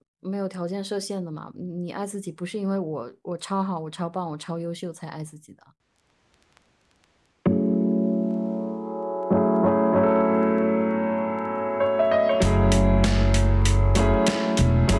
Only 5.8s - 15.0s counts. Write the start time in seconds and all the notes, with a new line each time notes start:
7.46 F#3 A3 C#4 E4
7.50 G#4
9.30 F#3 A3 C#4 E4
9.34 G#4
9.63 F#3 A3 C#4 E4
9.67 G#4
9.93 F#3 A3 C#4 E4
9.97 G#4
10.03 A4
11.80 C#5
11.99 E5
12.11 D#5
12.29 C#5
12.40 F#1 F#3 A3 C#4 E4, closed hi-hat
12.44 G#4
12.72 closed hi-hat
13.04 snare, closed hi-hat
13.34 closed hi-hat
13.65 closed hi-hat
13.95 F#3 A3 C#4 E4, closed hi-hat
13.99 G#4
14.26 snare, closed hi-hat
14.57 E1, closed hi-hat
14.88 F#1 F#3 A3 C#4 E4, closed hi-hat
14.92 G#4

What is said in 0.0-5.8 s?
没有条件设限的嘛。你爱自己不是因为我我超好，我超棒，我超优秀才爱自己的。